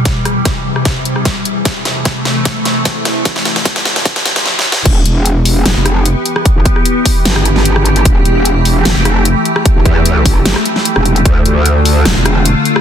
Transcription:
<<
  \new Staff \with { instrumentName = "Ambient pad" } { \clef bass \time 4/4 \key e \phrygian \tempo 4 = 150 << { <e, g>1 | <c a>1 | <d, f>2. r4 | <e g'>1~ |
<e g'>1~ | <e g'>1~ | <e g'>1 | <d f'>1 | } \\ { c1 | e1 | a,2. r4 | b1~ |
b1 | a1~ | a1~ | a1 | } >> }
  \new Staff \with { instrumentName = "Wobble bass" } { \clef bass \time 4/4 \key e \phrygian r1 | r1 | r1 | e,,8 e,,4. f,,16 f,,4 r8. |
r16 g,,16 r4. g,,2 | e,,8 e,,4. f,,16 f,,4 r8. | r16 g,,16 e,4 g,,8. r4 e,,8. | d,8 d,4. e,,16 e,,4 r8. | }
  \new DrumStaff \with { instrumentName = "Drums" } \drummode { \time 4/4 <hh bd sn>8 <hh ss>8 <hh bd ss sn>8. ss16 <hh bd sn>8 hh16 ss16 <hh bd sn>8 hh8 | <hh bd sn>8 <hh sn>8 <hh bd sn>8 sn8 <hh bd sn>8 <hh sn>8 <hh bd sn>8 <hh sn>8 | <hh bd sn>16 sn16 <hh sn>16 sn16 <hh bd sn>16 sn16 sn16 sn16 <hh bd sn>16 sn16 <hh sn>16 sn16 \tuplet 3/2 { sn8 sn8 sn8 } | <cymc hh bd>8 hh8 hh8 hho8 <hh ss sn>8 <hh ss>8 hh8 hh16 ss16 |
<hh bd>8 <hh bd>16 ss16 hh8 <hho bd>8 <hh sn>16 ss16 hh16 sn16 hh16 ss16 hh16 hh16 | <hh bd>8 hh8 hh8 hho8 <hh ss sn>8 <hh ss>8 hh8 hh16 ss16 | <hh bd>8 <hh bd>16 ss16 hh8 <hho bd>8 <hh sn>16 ss16 hh16 sn16 hh16 ss16 hh16 hh16 | <hh bd>8 hh8 hh8 hho8 <hh ss sn>8 <hh ss>8 hh8 hh16 ss16 | }
>>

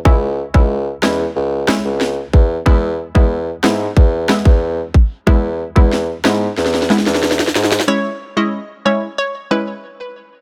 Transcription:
<<
  \new Staff \with { instrumentName = "Synth pluck" } { \time 4/4 \key cis \minor \tempo 4 = 92 r1 | r1 | r1 | cis''16 r8 dis''16 r8 cis''16 r16 cis''16 r16 b'16 r4 r16 | }
  \new Staff \with { instrumentName = "Synth stab" } { \time 4/4 \key cis \minor <gis cis' e'>16 r8 <gis cis' e'>16 r8 <gis cis' e'>16 r8. <gis cis' e'>16 r4 r16 | <gis b e'>16 r8 <gis b e'>16 r8 <gis b e'>16 r8. <gis b e'>16 r4 r16 | <gis b e'>16 r8 <gis b e'>16 r8 <gis b e'>16 r8. <gis b e'>16 r4 r16 | <gis cis' e'>16 r8 <gis cis' e'>16 r8 <gis cis' e'>16 r8. <gis cis' e'>16 r4 r16 | }
  \new Staff \with { instrumentName = "Bassoon" } { \clef bass \time 4/4 \key cis \minor cis,8. cis,8. e,8 cis,8. cis,8. e,8 | e,8. e,8. gis,8 e,8. e,8. r8 | e,8. e,8. gis,8 e,8. e,8. gis,8 | r1 | }
  \new DrumStaff \with { instrumentName = "Drums" } \drummode { \time 4/4 bd8. bd16 r8 <ss sn>8 r8 <ss sn>8 sn8 bd8 | bd8. bd16 r8 <ss sn>8 bd8 <ss sn>16 bd16 r8 bd8 | bd8. bd16 sn8 <ss sn>8 sn32 sn32 sn32 sn32 sn32 sn32 sn32 sn32 sn32 sn32 sn32 sn32 sn32 sn32 sn32 sn32 | r4 r4 r4 r4 | }
>>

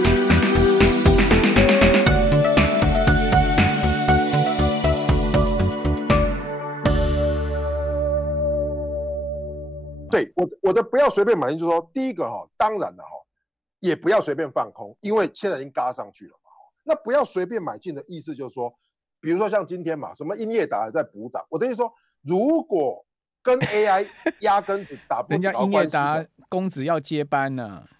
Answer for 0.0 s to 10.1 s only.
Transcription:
<<
  \new Staff \with { instrumentName = "Analog polysynth" } { \time 4/4 \key d \major \tempo 4 = 119 r1 | fis''8 r16 e''16 d''16 r8 e''16 fis''8 fis''16 r4 r16 | fis''16 r8 e''16 d''8 e''16 r8. d''8. r8. | d''8 r4 d''4. r4 |
r1 | }
  \new Staff \with { instrumentName = "Soft synth lead" } { \time 4/4 \key d \major g'2~ g'8 a'8 cis''4 | d''8 d''8 e''8 fis''2~ fis''8~ | fis''2. r4 | d''8 r4 d''2~ d''8~ |
d''1 | }
  \new Staff \with { instrumentName = "String machine" } { \time 4/4 \key d \major << { <e b fis''>1 | <d d' fis'>1~ | <d d' fis'>1 | <d d' fis' a'>1~ |
<d d' fis' a'>1 | } \\ { g'1 | a'1 | b'1 | r1 |
r1 | } >> }
  \new Staff \with { instrumentName = "FM electric piano" } { \time 4/4 \key d \major <b e' g'>8 <b e' g'>8 <b e' g'>8 <b e' g'>8 <b e' g'>8 <b e' g'>8 <b e' g'>8 <b e' g'>8 | <a d' fis'>8 <a d' fis'>8 <a d' fis'>8 <a d' fis'>8 <a d' fis'>8 <a d' fis'>8 <a d' fis'>8 <a d' fis'>8 | <a d' fis'>8 <a d' fis'>8 <a d' fis'>8 <a d' fis'>8 <a d' fis'>8 <a d' fis'>8 <a d' fis'>8 <a d' fis'>8 | <a d' fis'>8 r4 <a d' fis'>2~ <a d' fis'>8~ |
<a d' fis'>1 | }
  \new Staff \with { instrumentName = "FM bass" } { \clef bass \time 4/4 \key d \major e,,16 r16 e,16 r16 e,,16 r16 e,,16 r16 e,,16 r16 e,,16 r16 g,,16 r16 e,,16 r16 | d,16 r16 d16 r16 d,16 r16 d,16 r16 d,16 r16 d,16 r16 fis,16 r16 d,16 r16 | d,16 r16 d16 r16 d,16 r16 d,16 r16 d,16 r16 d,16 r16 fis,16 r16 d,16 r16 | d,8 r4 d,2~ d,8~ |
d,1 | }
  \new DrumStaff \with { instrumentName = "Drums" } \drummode { \time 4/4 <hh sn>16 hh16 <hh sn>16 <hh sn>16 hh16 hh16 <hh sn>16 hh16 <hh bd>16 <hh sn>16 <hh sn>16 <hh sn>16 <hh sn>16 <hh sn>16 <hho sn>16 <hh sn>16 | <hh bd>16 hh16 hh16 hh16 <hh sn>16 hh16 <hh bd>16 hh16 <hh bd>16 hh16 <hh bd>16 hh16 <hh sn>16 hh16 hh16 hh16 | hh16 hh16 hh16 hh16 hh16 hh16 hh16 hh16 <hh bd>16 hh16 <hh bd>16 hh16 hh16 hh16 hh16 hh16 | <bd sn>4 r8 <cymc bd>8 r4 r4 |
r4 r4 r4 r4 | }
>>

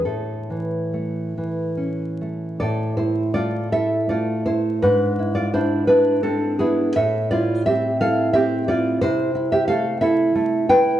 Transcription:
\new Staff \with { instrumentName = "Nylon-string guitar" } { \time 6/8 \key a \major \tempo 4. = 56 << { a'2~ a'8 r8 | \key a \minor <a' d''>8 <e' c''>8 <f' d''>8 <a' e''>8 <f' d''>8 <e' c''>8 | <d' b'>8. <f' d''>16 <e' c''>8 <d' b'>8 <c' a'>8 <b gis'>8 | <a' e''>8 <f' d''>8 <g' e''>8 <a' f''>8 <g' e''>8 <f' d''>8 |
<e' c''>8. <g' e''>16 <a' f''>8 <a' e''>4 <b' g''>8 | } \\ { a,8 e8 a8 e8 cis'8 a8 | a,4 a8 e'8 a4 | gis,8 e'8 d'8 e'8 d'8 e'8 | a,8 e'8 c'8 e'8 c'8 e'8 |
c8 e'8 a8 e'8 a8 e'8 | } >> }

